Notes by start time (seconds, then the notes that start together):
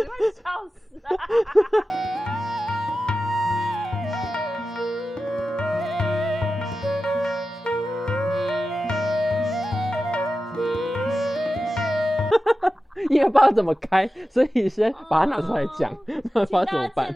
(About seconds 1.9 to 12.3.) Already playing: A#2 F3 A#3 F#5
1.94 tabla te
2.05 tabla ke
2.15 G#5, tabla te
2.26 A#5, tabla na, tabla ge
2.31 A#3
2.58 G#5
2.67 A#5, tabla na, tabla ge
2.87 A#2 B5, tabla te
3.09 A#5, tabla na, tabla ge
3.44 F3
3.50 tabla tin, tabla ge
3.74 G#5
3.85 F#5
3.92 F5, tabla tin, tabla ge
4.01 A#3 D#5
4.13 F#5, tabla na
4.23 F5, tabla ke
4.34 D#5, tabla na
4.46 C#5
4.55 A#3, tabla na
4.76 A#4, tabla na
4.99 B4
5.15 A#2, tabla te
5.19 C#5
5.27 tabla te
5.38 tabla ke
5.48 tabla te
5.59 D#5, tabla na, tabla ge
5.72 F3
5.80 F5, tabla te
5.86 D#5
5.92 F5
6.00 F3 D#5, tabla na, tabla ge
6.42 tabla tin, tabla ge
6.57 A#3
6.61 tabla na
6.72 tabla ke
6.82 C#5, tabla tin, tabla ge
7.03 C#5, tabla na
7.15 A#3
7.25 tabla na
7.64 A#4, tabla na
7.71 A#2
7.86 B4
8.07 C#5, tabla na, tabla ge
8.26 F3
8.48 D#5, tabla na
8.69 F5
8.84 A#3
8.90 D#5, tabla na, tabla ge
9.31 tabla tin, tabla ge
9.39 A#3
9.52 F5
9.63 G#5
9.72 F#5, tabla tin, tabla ge
9.93 A#2 D#5, tabla na
10.04 F5
10.14 C#5, tabla na
10.26 D#5
10.51 F3, tabla te
10.56 A#4
10.65 tabla te
10.75 B4, tabla ke
10.86 tabla te
10.95 C#5, tabla na, tabla ge
11.06 A#3
11.35 D#5, tabla te
11.46 tabla te
11.55 F5, tabla ke
11.61 A#3
11.67 tabla te
11.76 D#5, tabla na, tabla ge
12.19 A#2, tabla tin, tabla ge